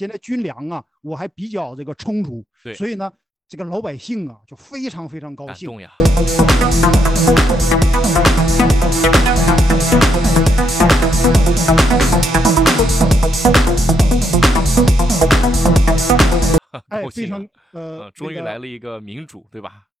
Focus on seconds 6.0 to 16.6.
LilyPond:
<<
  \new Staff \with { instrumentName = "Synth arpeggio sound" } { \clef bass \time 4/4 \tempo 4 = 136 r16 f16 r16 e16 r16 b16 r16 f16 r16 e16 r16 b16 r16 f16 r16 e16 | r16 b16 r16 f16 r16 e16 r16 b16 r16 f16 r16 e16 r16 b16 r16 f16 | r16 e16 r16 b16 r16 f16 r16 e16 r16 b16 r16 f16 r16 e16 r16 b16 | r16 f16 r16 e16 r16 b16 r16 f16 r16 e16 e16 e'16 r16 ais16 r16 e16 |
r16 e16 r16 b16 r16 f16 r16 e16 r16 b16 r16 f16 r16 e16 r16 b16 | r16 f16 r16 e16 r16 b16 r16 f16 r16 e16 r16 b16 r16 f16 r16 e16 | }
  \new Staff \with { instrumentName = "Synth drone" } { \clef bass \time 4/4 e1~ | e1~ | e1~ | e1 |
e1~ | e1 | }
  \new Staff \with { instrumentName = "808-style bass" } { \clef bass \time 4/4 r16 e,,16 r16 e,,16 r16 e,,16 e,,16 e,,16 r16 e,,16 r16 e,,16 r16 e,,16 e,,16 e,,16 | r16 e,,16 r16 e,,16 r16 e,,16 e,,16 e,,16 r16 e,,16 r16 e,,16 r16 e,,16 e,,16 e,,16 | r16 e,,16 r16 e,,16 r16 e,,16 e,,16 e,,16 r16 e,,16 r16 e,,16 r16 e,,16 e,,16 e,,16 | r16 e,,16 r16 e,,16 r16 e,,16 e,,16 e,,16 r16 e,,16 r16 e,,16 r16 e,,16 e,,16 e,,16 |
r16 e,,16 r16 e,,16 r16 e,,16 e,,16 e,,16 r16 e,,16 r16 e,,16 r16 e,,16 e,,16 e,,16 | r16 e,,16 r16 e,,16 r16 e,,16 e,,16 e,,16 r16 e,,16 r16 e,,16 r16 e,,16 e,,16 e,,16 | }
  \new DrumStaff \with { instrumentName = "Drums" } \drummode { \time 4/4 <hh bd cymr toml>16 hh16 hho16 <hh toml>16 <hh bd cymr sn>16 <hh toml>16 hho16 hh16 <hh bd cymr toml>16 hh16 <hho toml>16 hh16 <hh bd cymr sn>16 <hh toml>16 hho16 <hh toml>16 | <hh bd cymr>16 hh16 <hho toml>16 hh16 <hh bd cymr sn toml>16 hh16 hho16 <hh toml>16 <hh bd cymr>16 <hh toml>16 hho16 hh16 <hh bd cymr sn toml>16 hh16 <hho toml>16 hh16 | <hh bd cymr>16 <hh toml>16 hho16 <hh toml>16 <hh bd cymr sn>16 hh16 <hho toml>16 hh16 <hh bd cymr toml>16 hh16 hho16 <hh toml>16 <hh bd cymr sn>16 <hh toml>16 hho16 hh16 | <hh bd cymr toml>16 hh16 <hho toml>16 hh16 <hh bd cymr sn>16 <hh toml>16 <hho sn>16 <hh toml>16 <hh cymr>16 hh16 <hho toml>16 hh16 <hh cymr sn toml>16 hh16 hho16 <hh toml>16 |
<hh bd cymr toml>16 hh16 hho16 <hh toml>16 <hh bd cymr sn>16 <hh toml>16 hho16 hh16 <hh bd cymr toml>16 hh16 <hho toml>16 hh16 <hh bd cymr sn>16 <hh toml>16 hho16 <hh toml>16 | <hh bd cymr>16 hh16 <hho toml>16 hh16 <hh bd cymr sn toml>16 hh16 hho16 <hh toml>16 <hh bd cymr>16 <hh toml>16 hho16 hh16 <hh bd cymr sn toml>16 hh16 <hho toml>16 hh16 | }
>>